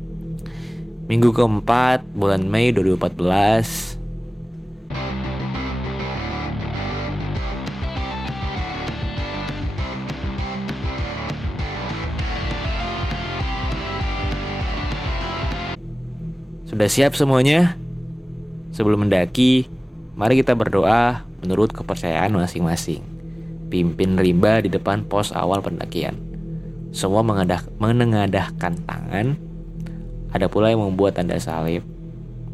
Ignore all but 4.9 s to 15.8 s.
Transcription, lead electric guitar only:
\new Staff \with { instrumentName = "Lead electric guitar" } { \time 4/4 \key c \lydian \tempo 4 = 199 r1 | r1 | r4. <e' e''>8 <g' g''>8 <a' a''>8 <g' g''>4 | <fis' fis''>8 <fis' fis''>8 <d' d''>2~ <d' d''>8 r8 |
r1 | r1 | r8 <d' d''>4 <e' e''>8 <f' f''>4 <f' f''>4 | <g' g''>4 <e' e''>4 <g' g''>4 r4 |
r8 <d' d''>4 <e' e''>4. <f' f''>8 <f' f''>8 | }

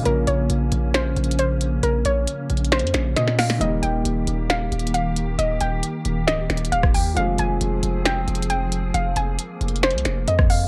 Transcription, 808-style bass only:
\new Staff \with { instrumentName = "808-style bass" } { \clef bass \time 4/4 \key bes \dorian \tempo 4 = 135 bes,,8 bes,,8 bes,,8 bes,,4 bes,,4. | bes,,8 bes,,8 r8 bes,,8. f,16 bes,,8 bes,4 | ees,,8 ees,,8 ees,,8 ees,,4 ees,,4. | ees,,8 ees,,8 r8 ees,,8 des,,16 ees,,16 ees,,8 ees,,8 ees,8 |
f,,8 f,,8 f,,8 f,,4 f,,4. | f,,8 f,,8 r8 f,,8. c,16 f,,8 f,4 | }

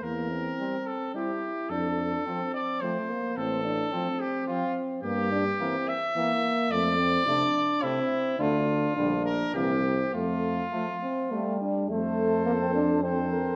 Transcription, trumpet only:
\new Staff \with { instrumentName = "Trumpet" } { \time 3/4 \key f \major \tempo 4 = 107 bes'4. a'8 g'4 | a'4. d''8 c''4 | a'4. g'8 f'8 r8 | g'4. e''4. |
d''2 e'4 | f'4. bes'8 g'4 | f'2~ f'8 r8 | c''2 c''4 | }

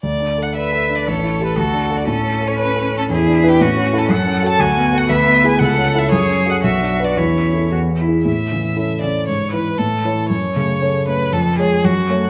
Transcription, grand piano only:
\new Staff \with { instrumentName = "Grand piano" } { \time 2/4 \key d \major \tempo 4 = 118 \tuplet 3/2 { d,8 d'8 a'8 d''8 a'8 d'8 } | \tuplet 3/2 { a,,8 e'8 <g' a'>8 d,8 d'8 <fis' a'>8 } | \tuplet 3/2 { a,8 cis'8 a'8 cis''8 a'8 cis'8 } | \tuplet 3/2 { e,8 d'8 <e' b'>8 a,8 cis'8 <e' a'>8 } |
\key a \major \tuplet 3/2 { fis,8 cis'8 <fis' a'>8 d,8 b8 <fis' a'>8 } | \tuplet 3/2 { d,8 b8 <e' gis'>8 cis,8 cis'8 <e' a'>8 } | \tuplet 3/2 { fis,8 cis'8 <fis' a'>8 b,,8 d'8 <fis' b'>8 } | \tuplet 3/2 { e,8 cis'8 <e' a'>8 e,8 b8 <e' gis'>8 } |
a,8 e8 <cis' e' a'>8 cis'8 | gis,8 <e' b'>8 a,8 <e' cis''>8 | fis,8 cis8 <cis' a' cis''>8 cis'8 | eis,8 <gis' cis''>8 fis,8 <a' cis''>8 | }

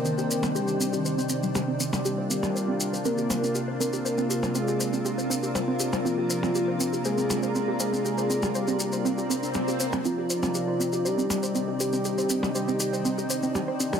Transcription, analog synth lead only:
\new Staff \with { instrumentName = "Analog synth lead" } { \time 4/4 \key bes \mixolydian \tempo 4 = 120 bes'4 g'4. r4. | g'2 bes'4. bes'8~ | bes'4 aes'4. r4. | f'2 aes'4. aes'8~ |
aes'4 g'4. r4. | f'2 g'4. g'8~ | g'4 g'4. r4. | }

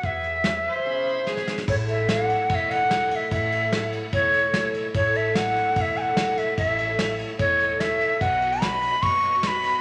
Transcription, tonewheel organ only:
\new Staff \with { instrumentName = "Tonewheel organ" } { \time 4/4 \key e \mixolydian \tempo 4 = 147 <gis' b' e''>4 <gis' b' cis''>4 <cis' gis' b''>4 <gis' b' cis''>4 | \key a \lydian <e' a' cis'' e''>4 <e' a' cis'' e''>4 <e' a' cis'' dis''>4 <e' a' cis'' dis''>4 | <e' a' cis'' fis''>4 <e' a' cis'' fis''>4 <e' a' cis'' e''>4 <e' a' cis'' e''>4 | <e' a' cis'' e''>4 <e' a' cis'' e''>4 <e' a' cis'' e''>4 <e' a' cis'' e''>4 |
<e' a' cis'' e''>4 <e' a' cis'' e''>4 <e' a' cis'' dis''>4 <e' a' cis'' e''>4 | <fis' b' cis'' dis''>4 <fis' b' cis'' dis''>4 <fis' b' cis'' dis''>4 <fis' b' cis'' dis''>4 | }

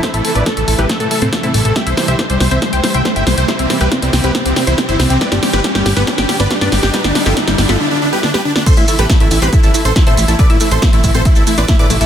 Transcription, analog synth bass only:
\new Staff \with { instrumentName = "Analog synth bass" } { \clef bass \time 4/4 \key a \minor \tempo 4 = 139 r16 a,,16 r16 a,,16 r16 a,,16 a,,16 a,,16 r16 a,16 r16 a,16 r16 a,16 a,,16 a,,16 | r16 c,16 r16 c,16 r16 c,16 c,16 c,16 r16 c,16 r16 c,16 r16 g,,16 c,16 c,16 | r16 c,16 r16 c,16 r16 c,16 c,16 c,16 r16 c,16 r16 c,16 r16 g,,16 c,16 c,16 | r16 g,,16 r16 g,,16 r16 g,,16 g,,16 g,,16 r16 g,,16 r16 g,,16 r16 g,16 g,,16 g,,16 |
r16 g,,16 r16 g,,16 r16 g,,16 g,,16 g,,16 r2 | r16 a,,16 r16 a,,16 r16 a,,16 a,,16 a,,16 r16 a,,16 r16 a,,16 r16 a,16 a,,16 a,,16 | r16 a,,16 r16 a,,16 r16 a,,16 a,,16 a,,16 r16 a,,16 r16 a,,16 r16 a,16 a,,16 a,,16 | }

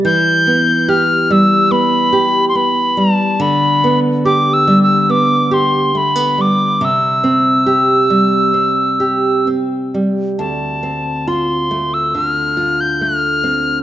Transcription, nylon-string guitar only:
\new Staff \with { instrumentName = "Nylon-string guitar" } { \time 4/4 \key d \dorian \tempo 4 = 70 e8 b8 g'8 g8 b8 g'8 b8 g8 | d8 b8 g'8 g8 b8 g'8 a16 b16 g8 | c8 c'8 g'8 g8 c'8 g'8 c'8 g8 | d,8 c'8 f'8 a8 d8 f'8 a8 c'8 | }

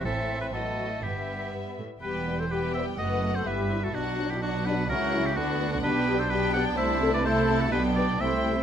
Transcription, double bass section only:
\new Staff \with { instrumentName = "Double bass section" } { \clef bass \time 2/4 \key e \minor \tempo 4 = 125 a,,4 a,,4 | g,,4 r4 | e,,2 | fis,,4 g,,4 |
b,,2 | cis,4 d,4 | \key g \major b,,2 | c,2 |
b,,4 c,4 | }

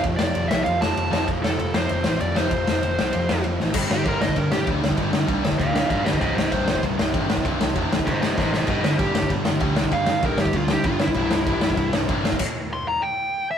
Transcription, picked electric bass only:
\new Staff \with { instrumentName = "Picked electric bass" } { \clef bass \time 4/4 \key g \mixolydian \tempo 4 = 194 f,,8 f,,8 f,,8 c,8 f,8 f,,8 f,,8 f,,8 | f,,8 f,,8 f,,8 f,8 f,,8 a,,8 f,,8 f,,8 | f,,8 f,,8 f,,8 c,8 f,8 f,,8 f,,8 a,,8 | g,,8 g,,8 g,,8 g,,8 g,,8 g,,8 d,4 |
g,,8 g,8 c,8 g,,8 d,4 g,,4 | c,,8 c,,8 c,,8 c,,8 c,,8 c,,8 g,,4 | c,,8 c,8 f,,8 c,,8 g,,4 a,,4 | g,,8 g,,8 g,,8 g,,8 g,,8 g,,8 d,4 |
g,,8 g,8 c,8 g,,8 d,4 g,,4 | c,,8 c,,8 c,,8 c,,8 c,,8 c,,8 g,,4 | r1 | }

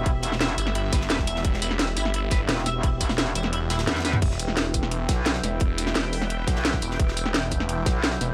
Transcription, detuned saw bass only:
\new Staff \with { instrumentName = "Detuned saw bass" } { \clef bass \time 4/4 \key e \minor \tempo 4 = 173 r4. g,,4. e,,4 | e,,4. g,,4. r4 | r4. e,,4. r4 | e,,2~ e,,8 r4 e,,8~ |
e,,4 e,,4. r4 e,,8 | e,,2~ e,,8 r4 e,,8 | }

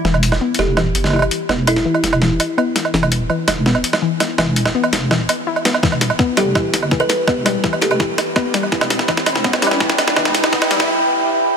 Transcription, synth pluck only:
\new Staff \with { instrumentName = "Synth pluck" } { \clef bass \time 4/4 \key e \minor \tempo 4 = 166 e4 b8 r8 e8 r8 e4 | b8 r8 e8 r8 e4 b8 r8 | e8 r8 e4 b8 r8 e8 r8 | e4 b8 r8 e8 r8 e'8 b8 |
e4 b8 g8 e8 r8 e4 | b8 g8 e8 r8 e4 b8 g8 | e8 r8 e4 b8 g8 e8 r8 | e4 b8 g8 r2 | }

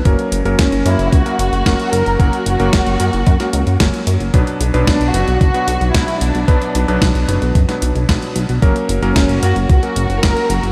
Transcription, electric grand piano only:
\new Staff \with { instrumentName = "Electric grand piano" } { \time 4/4 \key b \minor \tempo 4 = 112 <fis ais cis' ais'>8. <fis ais cis' ais'>8. <fis ais cis' ais'>8 r16 <fis ais cis' ais'>8. <fis ais cis' ais'>4 | <fis ais cis' ais'>8. <fis ais cis' ais'>8. <fis ais cis' ais'>8 r16 <fis ais cis' ais'>8. <fis ais cis' ais'>4 | <b, fis b d' b'>8. <b, fis b d' b'>8. <b, fis b d' b'>8 r16 <b, fis b d' b'>8. <b, fis b d' b'>4 | <b, fis b d' b'>8. <b, fis b d' b'>8. <b, fis b d' b'>8 r16 <b, fis b d' b'>8. <b, fis b d' b'>4 |
<fis ais cis' ais'>8. <fis ais cis' ais'>8. <fis ais cis' ais'>8 r16 <fis ais cis' ais'>8. <fis ais cis' ais'>4 | }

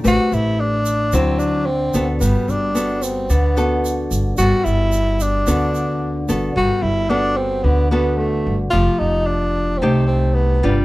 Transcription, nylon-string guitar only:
\new Staff \with { instrumentName = "Nylon-string guitar" } { \time 4/4 \key g \major \tempo 4 = 110 << { <c' g' b'>4. r8 <fis c' e'>4 r8 <b fis' a'>8~ | <b fis' a'>4 <b fis' a'>4 r8 <b fis' a'>4. | <b fis' a'>2 <b fis' a'>4. <b fis' a'>8~ | <b fis' a'>4 <b fis' a'>4. <b fis' a'>4. |
<a g'>2 <a ees' g'>4. <g d' f'>8 | } \\ { a2 d2 | g2 d2 | g2 d2 | g2 d2 |
f2 c2 | } >> }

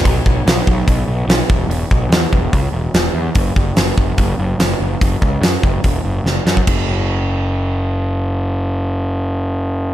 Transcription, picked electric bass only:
\new Staff \with { instrumentName = "Picked electric bass" } { \clef bass \time 4/4 \key e \lydian \tempo 4 = 145 b,,8 b,,8 b,,8 b,,8 b,,8 b,,8 b,,8 e,,8 | e,,8 b,,8 e,8 e,,8 cis,8 e,,8 e,,8 e,8 | fis,,8 fis,,8 fis,,8 fis,,8 fis,,8 fis,,8 fis,,8 fis,,8 | fis,,8 cis,8 fis,8 fis,,8 e,,8 fis,,8 fis,,8 fis,8 |
fis,,1~ | fis,,1 | }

